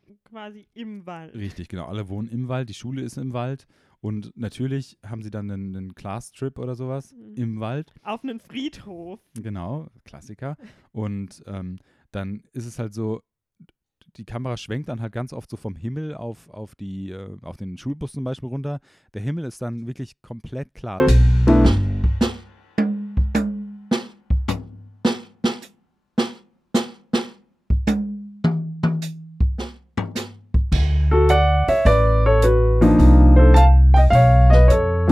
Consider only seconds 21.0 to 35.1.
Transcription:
21.07 B1, hi-hat pedal, ride
21.47 A3 B3 D4 E4, ride
21.64 G1, snare
22.04 kick
22.21 snare, hi-hat pedal
22.78 high tom
23.17 kick
23.35 hi-hat pedal, high tom
23.91 snare
24.30 kick
24.48 floor tom, hi-hat pedal
25.05 snare
25.44 snare
25.62 hi-hat pedal
26.18 snare
26.74 snare, hi-hat pedal
27.13 snare
27.70 kick
27.87 hi-hat pedal, high tom
28.44 mid tom
28.83 mid tom
29.02 hi-hat pedal
29.40 kick
29.58 snare
29.97 floor tom
30.15 snare, hi-hat pedal
30.54 kick
30.72 D2, kick, crash
31.11 F#4 A4
31.29 D5 F#5, closed hi-hat
31.67 C#5 E5, muted upright bass stroke, open hi-hat
31.85 A1 B4 D5, open hi-hat
32.26 A4 C#5
32.42 F#4 B4, closed hi-hat
32.81 F3 A#3 D4 D#4, open hi-hat
32.99 C2, open hi-hat
33.36 A4 C5
33.54 F5 A5, closed hi-hat
33.94 D#5 G5, open hi-hat
34.10 B1 F5, open hi-hat
34.15 C#5
34.50 B4 D#5, snare
34.68 F2 A4 C#5, closed hi-hat
35.08 F3 A3

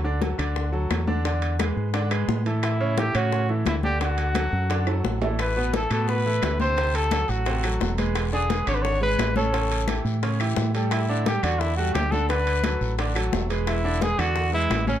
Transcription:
Already playing: D2
0.04 D3 D4 D5, high conga
0.21 F#3 F#4 A4, high bongo, high conga, high timbale
0.38 D2 D3 D4 D5, high conga, high timbale, claves
0.56 high bongo, high conga
0.72 F#3 F#4 A4, high conga
0.90 E2, high bongo, low bongo, high conga, high timbale, claves
1.07 D3 D4 D5, high conga
1.25 D3 D4 D5, high bongo, high conga, high timbale
1.42 high bongo, high conga, high timbale
1.59 G#3 G#4 B4, high bongo, high conga, high timbale, claves
1.76 G#2, high conga
1.94 D3 D4 D5, high bongo, high conga, high timbale
2.11 G#3 G#4 B4, high bongo, high conga, high timbale, claves
2.28 A2, high bongo, low bongo, high conga
2.46 E3 E4 A4, high bongo, high timbale
2.63 E4, high bongo, high conga, high timbale, claves
2.80 C#3 C#4 C#5, high conga
2.97 E3 E4 G4 A4, high bongo, high conga, high timbale
3.15 A2 C#3 C#4 F#4 C#5, high conga, high timbale, claves
3.32 high bongo, high conga
3.49 E3 E4 A4, high conga
3.66 D2 E4, high bongo, low bongo, high conga, high timbale, claves
3.83 D3 D4 G4 D5, high conga
4.01 D3 D4 F#4 D5, high bongo, high conga, high timbale
4.18 high bongo, high conga, high timbale
4.35 F#3 F#4 A4, high bongo, high conga, high timbale, claves
4.53 F#2, high conga
4.70 D3 D4 D5, high bongo, high conga, high timbale
4.87 F#3 F#4 A4, high bongo, high conga, high timbale, claves
5.04 A1, high bongo, low bongo, high conga
5.22 E3 E4 A4, high bongo, low timbale
5.39 B4, high bongo, high conga, high timbale, long guiro, claves
5.56 B2 B3 B4, high conga
5.73 E3 E4 A4, high bongo, high conga, high timbale, short guiro
5.90 A2 B2 B3 A4 B4, high conga, high timbale, short guiro, claves
6.08 B4, high bongo, high conga, long guiro
6.25 E3 E4 A4, high conga
6.42 D2, high bongo, low bongo, high conga, high timbale, low timbale, short guiro, claves
6.60 C3 C4 C5, high conga, short guiro
6.77 C3 C4 C5, high bongo, high conga, high timbale, long guiro
6.94 A4, high bongo, high conga, high timbale
7.11 F#3 F#4 A4, high bongo, high conga, high timbale, short guiro, claves
7.28 A1 F#4, high conga, short guiro
7.46 C3 C4 C5, high bongo, high conga, high timbale, long guiro
7.63 F#3 F#4 A4, high bongo, high conga, high timbale, claves
7.80 E1, high bongo, low bongo, high conga, short guiro
7.98 G#3 G#4 B4, high bongo, high conga, high timbale, short guiro
8.15 high bongo, high conga, high timbale, long guiro, claves
8.32 D3 D4 G#4 D5, high conga
8.49 G#3 G#4 B4, high bongo, high conga, high timbale, short guiro
8.67 G#1 D3 D4 C#5 D5, high conga, high timbale, short guiro, claves
8.75 B4
8.82 C#5, high bongo, high conga, long guiro
9.01 G#3 G#4 B4, high conga
9.18 A1, high bongo, low bongo, high conga, high timbale, low timbale, short guiro, claves
9.36 C#3 C#4 A4 C#5, high conga, short guiro
9.52 C#3 C#4 C#5, high bongo, high conga, high timbale, long guiro
9.71 high bongo, high conga, high timbale
9.87 E3 E4 G4, high bongo, high conga, high timbale, short guiro, claves
10.05 A2, high conga, short guiro
10.22 C#3 C#4 C#5, high bongo, high conga, high timbale, long guiro
10.40 E3 E4 G4, high bongo, high conga, high timbale, claves
10.56 A2, high bongo, low bongo, high conga, short guiro
10.74 G3 G4 A4, high bongo, high timbale, short guiro
10.91 E4, high bongo, high conga, high timbale, long guiro, claves
11.09 D3 D4 D5, high conga
11.26 G3 G4 A4, high bongo, high conga, high timbale, short guiro
11.43 E2 D3 D4 F#4 D5, high conga, high timbale, short guiro, claves
11.59 E4, high bongo, high conga, long guiro
11.77 G3 F#4 G4 A4, high conga
11.94 D2 G4, high bongo, low bongo, high conga, high timbale, low timbale, short guiro, claves
12.11 D3 D4 A4 D5, high conga, short guiro
12.29 D3 D4 B4 D5, high bongo, high conga, high timbale, long guiro
12.47 high bongo, high conga, high timbale
12.64 F#3 F#4 A4, high bongo, high conga, high timbale, short guiro, claves
12.81 A1, high conga, short guiro
12.98 D3 D4 D5, high bongo, high conga, high timbale, long guiro
13.15 F#3 F#4 A4, high bongo, high conga, high timbale, claves
13.33 E1, high bongo, low bongo, high conga, low timbale, short guiro
13.50 G#3 G#4 B4, high bongo, high timbale, short guiro
13.67 E4, high bongo, high conga, high timbale, long guiro, claves
13.84 D3 D4 D5, high conga
14.01 G#3 G#4 B4, high bongo, high conga, high timbale, short guiro
14.18 E2 D3 D4 F#4 D5, high conga, high timbale, short guiro, claves
14.36 high bongo, high conga, long guiro
14.53 G#3 E4 G#4 B4, high conga
14.70 A1, high bongo, low bongo, high conga, high timbale, short guiro, claves
14.87 C#3 C#4 C#5, high conga, short guiro

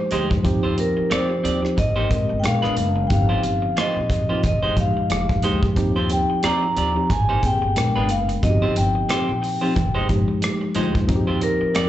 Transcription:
Already playing: F3 G#3 D#4 G4
0.11 D2 F3 G#3 D#4 G4 C5, closed hi-hat, high conga
0.30 muted clean electric guitar stroke, kick
0.43 D#2 F3 C4 D#4 G4, muted clean electric guitar stroke, kick, closed hi-hat, muted conga
0.63 C4 F4 G4 C5
0.77 A#4, muted clean electric guitar stroke, closed hi-hat, muted conga
0.97 muted clean electric guitar stroke, muted upright bass stroke
1.10 F2 C4 F4 G4 C5 D5, cross-stick, closed hi-hat, high conga
1.30 muted clean electric guitar stroke
1.44 D#2 C4 F4 G4 D5, closed hi-hat
1.62 F3 C4 D#4 G4, muted clean electric guitar stroke, cross-stick
1.77 G#1 D#5, muted clean electric guitar stroke, kick, closed hi-hat, muted conga
1.96 A#3 D#4 G4 C5
2.10 G#3 C4 G4 A#4, muted clean electric guitar stroke, kick, closed hi-hat, muted conga
2.29 G1, muted clean electric guitar stroke
2.40 G#3 B3 G5, muted clean electric guitar stroke, high conga
2.44 A#1 D4 A#4 F5, cross-stick, closed hi-hat
2.62 G#1 G#3 D4 F4 B4, cross-stick
2.76 F#1, closed hi-hat, high conga
2.96 muted clean electric guitar stroke
3.07 G1 F3 C4 D#4 G4 G5, muted clean electric guitar stroke, kick, closed hi-hat, muted conga
3.13 F5
3.29 A#3 F4 G4 C5
3.43 G1, muted clean electric guitar stroke, closed hi-hat, muted conga
3.62 muted clean electric guitar stroke
3.77 A#3 F4 G4 C5 D#5, muted upright bass stroke, cross-stick, closed hi-hat, high conga
3.96 A#1
4.10 muted clean electric guitar stroke, kick, closed hi-hat
4.29 F3 A#3 C4 D#4 F4 G4 C5
4.43 F1 D#5, muted clean electric guitar stroke, kick, closed hi-hat, muted conga, low conga
4.63 G#3 D#4 G4 C5
4.76 G1 F3 G#3 D#4 G4 F5, muted clean electric guitar stroke, kick, closed hi-hat, muted conga
4.97 muted clean electric guitar stroke
5.10 F1, cross-stick, closed hi-hat, high conga
5.29 muted clean electric guitar stroke, kick
5.42 D2 F3 G#3 D#4 G4 C5, closed hi-hat, high conga
5.63 muted clean electric guitar stroke, kick
5.76 D#2 F3 C4 D#4 G4, muted clean electric guitar stroke, kick, closed hi-hat, muted conga
5.96 C4 F4 G4 C5
6.10 G5, muted clean electric guitar stroke, closed hi-hat
6.30 muted clean electric guitar stroke, muted upright bass stroke
6.43 F2 C4 F4 G4 D5 A#5, cross-stick, closed hi-hat, high conga
6.63 muted clean electric guitar stroke
6.77 D#2 C4 F4 G4 D5, closed hi-hat
6.95 F3 C4 D#4 G4, muted clean electric guitar stroke
7.10 G#1 G#5, muted clean electric guitar stroke, kick, closed hi-hat, muted conga
7.29 A#3 D#4 G4 C5
7.42 A#3 C4 G4 G#4 G5, muted clean electric guitar stroke, kick, closed hi-hat, muted conga
7.62 G1, muted clean electric guitar stroke
7.76 A#1 G#3 B3 D4 A#4, muted clean electric guitar stroke, cross-stick, closed hi-hat, high conga
7.96 G#1 G#3 D4 F4 B4
8.09 F#1 F5, muted clean electric guitar stroke, closed hi-hat, high conga
8.29 muted clean electric guitar stroke, closed hi-hat
8.42 G1 F3 C4 D#4 F#4 D#5, muted clean electric guitar stroke, kick, closed hi-hat, muted conga
8.50 G4
8.62 C4 F4 G4 C5
8.76 G1 G5, muted clean electric guitar stroke, closed hi-hat
8.95 muted clean electric guitar stroke
9.09 C4 F4 G4 C5, muted upright bass stroke, cross-stick, closed hi-hat, high conga
9.29 A#1
9.42 muted clean electric guitar stroke, open hi-hat
9.61 F3 C4 D#4 F4 G4 C5
9.75 F1, muted clean electric guitar stroke, kick, closed hi-hat, muted conga, low conga
9.95 G#3 D#4 G4 C5
10.09 G1 F3 G#3 D#4 G4, kick, closed hi-hat, muted conga
10.28 muted clean electric guitar stroke
10.42 cross-stick, closed hi-hat, high conga
10.61 muted clean electric guitar stroke
10.75 D2 F3 G#3 D#4 F4 G4 C5, closed hi-hat, high conga
10.95 muted clean electric guitar stroke, kick
11.08 D#2 F3 C4 D#4 F#4, muted clean electric guitar stroke, kick, closed hi-hat, muted conga
11.16 G4
11.27 C4 F4 G4 C5
11.41 A#4, muted clean electric guitar stroke, closed hi-hat
11.61 muted clean electric guitar stroke, muted upright bass stroke
11.74 F2 C4 F4 G4 D5, cross-stick, closed hi-hat, high conga

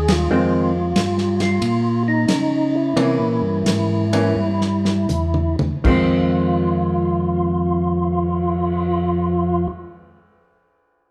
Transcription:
Already playing: D#2 G#4
0.08 F4, snare, ride
0.30 F2 D#3 G#3 C4
0.96 G2, snare, hi-hat pedal, ride
1.18 snare
1.40 F4, snare, ride
1.61 A#2, ride
2.08 D#4
2.28 C#3, snare, hi-hat pedal, ride
2.75 E4
2.96 C3 E3 A#3 C#4, ride
3.19 A#2
3.42 G2
3.65 G#2, snare, hi-hat pedal, ride
4.13 E3 A#3 C#4, ride
4.36 G2
4.61 snare
4.85 snare
5.09 E2, hi-hat pedal, high tom
5.34 high tom
5.59 E2, high tom
5.84 F2 D#3 G#3 C4 F4, kick, crash
6.36 cymbal swell

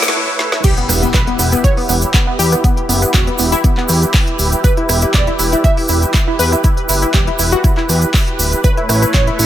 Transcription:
Already playing: A3 E4 B4 C#5 E6, riser
0.02 snare, closed hi-hat, shaker
0.08 snare
0.39 snare
0.52 snare
0.64 E4 G4 B4, kick, closed hi-hat, crash, impact, shaker
0.77 B3, closed hi-hat
0.89 E1 B3, cross-stick, open hi-hat, shaker
1.02 B3, closed hi-hat, shaker
1.14 E1 B4, kick, clap, closed hi-hat, shaker
1.27 B3, closed hi-hat
1.39 E1 B3, open hi-hat, shaker
1.52 B3, closed hi-hat, shaker
1.64 C#5, kick, closed hi-hat, shaker
1.77 B3, open hi-hat
1.89 E1 B3, open hi-hat, shaker
2.02 closed hi-hat, shaker
2.14 B3, kick, clap, closed hi-hat, shaker
2.27 B3
2.39 E2 G4, open hi-hat, shaker
2.52 B3, cross-stick, closed hi-hat, shaker
2.64 B3, kick, closed hi-hat, shaker
2.77 closed hi-hat
2.89 F#1 B3, open hi-hat, shaker
3.02 B3, closed hi-hat, shaker
3.14 E1 F#4, kick, clap, closed hi-hat, shaker
3.27 B3, closed hi-hat
3.38 E1 B3, open hi-hat, shaker
3.52 E4, closed hi-hat, shaker
3.64 B3, kick, closed hi-hat, shaker
3.77 B3, clap
3.88 E2, cross-stick, open hi-hat, shaker
4.02 closed hi-hat, shaker
4.13 kick, clap, open hi-hat, shaker
4.27 closed hi-hat
4.39 D1, open hi-hat, shaker
4.52 closed hi-hat, shaker
4.64 B4, kick, closed hi-hat, shaker
4.77 E4, closed hi-hat
4.89 E1 E4, cross-stick, open hi-hat, shaker
5.02 E4, closed hi-hat, shaker
5.14 E1 D5, kick, clap, closed hi-hat, shaker
5.27 E4, closed hi-hat
5.39 E1 E4, open hi-hat, shaker
5.52 E4, closed hi-hat, shaker
5.64 E5, kick, closed hi-hat, shaker
5.77 E4, open hi-hat
5.88 E1 E4, open hi-hat, shaker
6.02 closed hi-hat, shaker
6.14 E4, kick, clap, closed hi-hat, shaker
6.27 E4
6.39 E2 B4, open hi-hat, shaker
6.52 E4, cross-stick, closed hi-hat, shaker
6.64 E4, kick, closed hi-hat, shaker
6.77 closed hi-hat
6.89 F#1 E4, open hi-hat, shaker
7.02 E4, closed hi-hat, shaker
7.14 E1 G4, kick, clap, closed hi-hat, shaker
7.27 E4, closed hi-hat
7.39 E1 E4, open hi-hat, shaker
7.52 F#4, closed hi-hat, shaker
7.64 E4, kick, closed hi-hat, shaker
7.77 E4, clap
7.89 E2, cross-stick, open hi-hat, shaker
8.02 closed hi-hat, shaker
8.14 kick, clap, open hi-hat, shaker
8.27 closed hi-hat
8.39 D1, open hi-hat, shaker
8.52 closed hi-hat, shaker
8.64 A3 E4 B4 C#5, kick, closed hi-hat, shaker
8.77 E4, closed hi-hat
8.89 A1 E4, cross-stick, open hi-hat, shaker
9.02 E4, closed hi-hat, shaker
9.14 A1 C#5, kick, clap, closed hi-hat, shaker
9.27 E4, closed hi-hat
9.39 A1 E4, open hi-hat, shaker

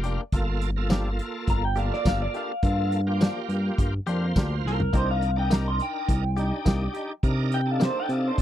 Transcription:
Already playing: F1 A#3 F4 G4
0.04 A#3 D4 G4, closed hi-hat
0.32 G1 A#3 F4 A4, kick, closed hi-hat
0.62 closed hi-hat
0.76 A#3 F4 A4
0.90 F3 A#3 D4 G4, snare, closed hi-hat, tambourine
1.19 closed hi-hat
1.47 G1 A#5, kick, closed hi-hat
1.65 G5
1.76 A#3 D4 F4 G4 A4 F5, closed hi-hat
1.93 D5, snare
2.05 G1 F3 A#3 D4 G4 F5, kick, snare, closed hi-hat, tambourine
2.22 D5
2.34 A#3 D4 G4 F5, closed hi-hat
2.63 G2 A#3 F4 A4, kick, closed hi-hat
2.92 closed hi-hat
3.07 A#3 F4 G4
3.21 F3 A#3 D4 G4, snare, closed hi-hat, tambourine
3.49 G2, closed hi-hat
3.78 G1, kick, closed hi-hat
4.06 F2 A#3 D4 F4 G4 C5, closed hi-hat
4.36 D2 F3 A#3 D4 G4, kick, snare, closed hi-hat, tambourine
4.64 C2 A#4, snare
4.80 floor tom
4.93 C2 A#3 D4 D#4 G4 A#4 C5, kick, closed hi-hat
5.11 F5
5.22 closed hi-hat
5.36 D4 D#4 A#4 G5
5.51 A#3 D#4 G4 A#5, snare, closed hi-hat, tambourine
5.68 C6
5.80 G5, closed hi-hat
6.09 C2, kick, closed hi-hat
6.37 D4 D#4 G4, closed hi-hat
6.65 C2 A#3 D#4 G4, kick, snare, closed hi-hat, tambourine
6.94 D#4 G4, closed hi-hat
7.23 C3 D4 D#4 A#4, kick, closed hi-hat
7.52 G5, closed hi-hat
7.66 D4 D#4 A4
7.71 F5
7.80 A#3 D#4 G4, snare, closed hi-hat, tambourine
7.84 C5
8.00 G5
8.09 C3 F5, closed hi-hat
8.28 C5
8.38 C2, kick, closed hi-hat

